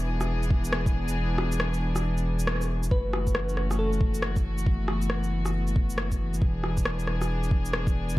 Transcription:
Already playing: sub bass E1, string section E3 B3 D4 G#4, synth texture E3 E4
0.21 cross-stick, shaker
0.43 shaker
0.51 kick
0.65 shaker
0.72 cross-stick
0.86 kick, shaker
1.08 shaker
1.38 cross-stick
1.52 shaker
1.60 cross-stick
1.74 shaker
1.96 cross-stick, shaker
2.17 shaker
2.39 shaker
2.47 cross-stick
2.61 shaker
2.83 shaker
2.91 sub bass F#1, string section E3 A3 C#4 F#4, fm electric piano B4, kick
3.13 cross-stick
3.27 kick, shaker
3.35 cross-stick
3.49 shaker
3.57 cross-stick
3.71 cross-stick, shaker
3.79 fm electric piano A4
3.93 shaker
4.01 kick
4.14 shaker
4.22 cross-stick
4.36 kick, shaker
4.58 shaker
4.66 string section B3, kick
4.88 cross-stick
5.02 shaker
5.10 cross-stick
5.24 shaker
5.46 cross-stick, shaker
5.67 shaker
5.76 kick
5.90 shaker
5.98 cross-stick
6.12 kick, shaker
6.34 shaker
6.41 sub bass E1, string section D4 G#4, kick
6.64 cross-stick
6.77 kick, shaker
6.85 cross-stick
6.99 shaker
7.07 cross-stick
7.22 cross-stick, shaker
7.43 shaker
7.51 kick
7.65 shaker
7.73 cross-stick
7.87 kick, shaker
8.09 shaker

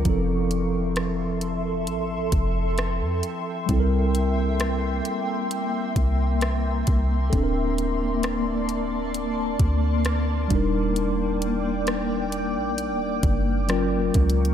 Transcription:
0.02 808-style bass F1, tine electric piano F3 C4, ambient pad A4 E5 C6, kick, closed hi-hat
0.07 tine electric piano E4 A4
0.51 closed hi-hat
0.96 cross-stick, closed hi-hat
1.41 closed hi-hat
1.87 808-style bass A1, ambient pad G5, closed hi-hat
2.32 808-style bass F1, kick, closed hi-hat
2.78 cross-stick, closed hi-hat
3.01 808-style bass F2
3.23 closed hi-hat
3.66 808-style bass C2, tine electric piano G3 C4, ambient pad A#3, kick, closed hi-hat
3.71 tine electric piano E4 A4
3.80 tine electric piano A#4
4.15 closed hi-hat
4.60 cross-stick, closed hi-hat
5.05 closed hi-hat
5.51 closed hi-hat
5.96 808-style bass C2, kick, closed hi-hat
6.41 cross-stick, closed hi-hat
6.87 808-style bass C2, kick, closed hi-hat
7.30 808-style bass D1, tine electric piano C4 A4, ambient pad D5 A5, kick, closed hi-hat
7.35 tine electric piano D4 A4
7.44 tine electric piano A#4
7.78 closed hi-hat
8.23 cross-stick, closed hi-hat
8.69 closed hi-hat
9.14 closed hi-hat
9.60 808-style bass D2, kick, closed hi-hat
10.05 cross-stick, closed hi-hat
10.48 808-style bass D#1, tine electric piano G3 D4, ambient pad D5 G5 D6, kick, closed hi-hat
10.53 tine electric piano D#4 A#4
10.96 closed hi-hat
11.42 closed hi-hat
11.87 cross-stick, closed hi-hat
12.32 closed hi-hat
12.56 808-style bass A#1
12.78 closed hi-hat
12.90 808-style bass D#1
13.23 808-style bass F#1, kick, closed hi-hat
13.68 tine electric piano F#3 C#4 F4 A#4, cross-stick, closed hi-hat
14.14 808-style bass C#2, kick, closed hi-hat
14.30 closed hi-hat
14.45 closed hi-hat

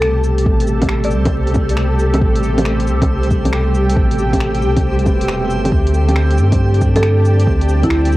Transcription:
Already playing: sub bass C2, tine electric piano B2 C3 A3 G4 A4, ambient pad G4 A4 A5, marimba A4, synth texture C5
0.02 finger snap
0.24 cabasa
0.38 closed hi-hat
0.44 sub bass A1, tine electric piano B2 C3 A3 G4, kick
0.60 closed hi-hat
0.67 cabasa
0.78 tine electric piano C3 A3, closed hi-hat, low bongo
0.83 tine electric piano B2 G4, kick
0.89 finger snap
1.04 marimba D5, closed hi-hat
1.11 sub bass C2, cabasa
1.25 kick, closed hi-hat, low bongo
1.47 closed hi-hat
1.51 tine electric piano C3 A3, low bongo, cabasa
1.56 tine electric piano B2 A4, kick
1.69 closed hi-hat
1.77 finger snap
1.99 cabasa
2.14 closed hi-hat, low bongo
2.20 sub bass A1, tine electric piano B2 C3 A3 G4, ambient pad G5, kick
2.36 closed hi-hat
2.43 cabasa
2.53 tine electric piano C3 A3
2.58 tine electric piano B2 G4, closed hi-hat, low bongo
2.65 finger snap
2.80 closed hi-hat
2.87 sub bass C2, cabasa
3.02 kick, closed hi-hat, low bongo
3.23 tine electric piano C3, closed hi-hat
3.30 tine electric piano B2 A3, kick, cabasa
3.35 tine electric piano A4
3.45 closed hi-hat, low bongo
3.53 finger snap
3.75 cabasa
3.89 closed hi-hat
3.95 sub bass A1, tine electric piano B2 C3 A3, kick
3.99 tine electric piano G4
4.11 closed hi-hat
4.18 cabasa
4.30 tine electric piano C3 A3, kick, closed hi-hat, low bongo
4.35 tine electric piano B2 G4
4.40 finger snap
4.55 closed hi-hat
4.62 sub bass C2, cabasa
4.77 kick, closed hi-hat, low bongo
4.99 closed hi-hat
5.05 sub bass E1, tine electric piano B2 C3 A3 B4, kick, low bongo, cabasa
5.21 closed hi-hat
5.28 finger snap
5.41 tine electric piano B2 C3 A3 G4
5.50 sub bass G1, cabasa
5.65 closed hi-hat, low bongo
5.71 sub bass D2, tine electric piano D3 A3 C4, ambient pad G4 D5 G5 A5, kick
5.75 tine electric piano G4
5.87 closed hi-hat
5.94 cabasa
6.05 tine electric piano D3 A3, closed hi-hat, low bongo
6.10 tine electric piano C4 G4
6.16 finger snap
6.31 closed hi-hat
6.38 sub bass G2, cabasa
6.52 kick, closed hi-hat, low bongo
6.74 tine electric piano D3, closed hi-hat
6.80 tine electric piano A3 C4, kick, cabasa
6.86 tine electric piano A4
6.96 marimba A4, closed hi-hat, low bongo
7.03 finger snap
7.25 cabasa
7.40 closed hi-hat
7.46 sub bass D2, tine electric piano D3 A3 C4, kick
7.50 tine electric piano G4
7.61 closed hi-hat
7.69 cabasa
7.79 tine electric piano D3 A3
7.83 tine electric piano C4, marimba E4, kick, closed hi-hat, low bongo
7.88 tine electric piano G4, finger snap
8.05 closed hi-hat
8.12 cabasa

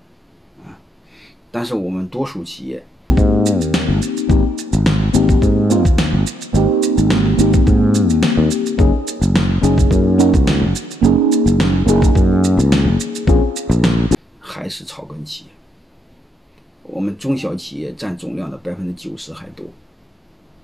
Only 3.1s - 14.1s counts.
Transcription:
Already playing: fm electric piano A#3 C4 D#4 G4
3.17 fretless electric bass G#2, kick, shaker
3.46 shaker
3.61 fretless electric bass D#2, shaker
3.74 snare, shaker
3.88 fretless electric bass G#1
4.02 shaker
4.17 shaker
4.29 fretless electric bass G#1, fm electric piano A#3 C4 D#4 G4, kick, shaker
4.58 shaker
4.73 fretless electric bass G#1, shaker
4.86 snare, shaker
5.13 fretless electric bass G#1, fm electric piano A#3 C4 D#4 G4, shaker
5.29 kick, shaker
5.42 fretless electric bass G#2, kick, shaker
5.70 fm electric piano A#3 C4 D#4 F4, shaker
5.85 fretless electric bass D#2, kick, shaker
5.98 snare, shaker
6.13 fretless electric bass G#1
6.27 shaker
6.42 shaker
6.53 fretless electric bass G#1, fm electric piano A#3 C4 D#4 G4, shaker
6.83 shaker
6.98 fretless electric bass G#1, shaker
7.10 snare, shaker
7.37 fretless electric bass G#1, fm electric piano A#3 C4 D#4 G4, shaker
7.54 kick, shaker
7.67 fretless electric bass G#2, kick, shaker
7.95 shaker
8.10 fretless electric bass D#2, shaker
8.23 snare, shaker
8.37 fretless electric bass D#2
8.51 shaker
8.66 shaker
8.78 fretless electric bass F#1, fm electric piano A#3 C#4 D#4 G#4, kick, shaker
9.08 shaker
9.21 fretless electric bass F#1, shaker
9.36 snare, shaker
9.62 fretless electric bass F#1, fm electric piano A#3 C#4 D#4 G#4, shaker
9.78 kick, shaker
9.91 fretless electric bass F#2, kick, shaker
10.18 fm electric piano A#3 C#4 D#4 F#4, shaker
10.34 fretless electric bass C#2, kick, shaker
10.47 snare, shaker
10.62 fretless electric bass F#1
10.76 shaker
10.91 shaker
11.01 fretless electric bass F#1, fm electric piano A#3 C#4 D#4 G#4, shaker
11.32 shaker
11.46 fretless electric bass F#1, shaker
11.60 snare, shaker
11.86 fretless electric bass F#1, fm electric piano A#3 C#4 D#4 G#4, shaker
12.02 kick, shaker
12.15 fretless electric bass F#2, kick, shaker
12.44 shaker
12.57 fretless electric bass C#2, shaker
12.72 snare, shaker
12.85 fretless electric bass F#1
13.00 shaker
13.15 shaker
13.27 fretless electric bass A#1, fm electric piano C4 C#4 F4 G#4, kick, shaker
13.56 shaker
13.70 fretless electric bass A#1, shaker
13.84 snare, shaker
14.11 fretless electric bass A#1, fm electric piano C4 C#4

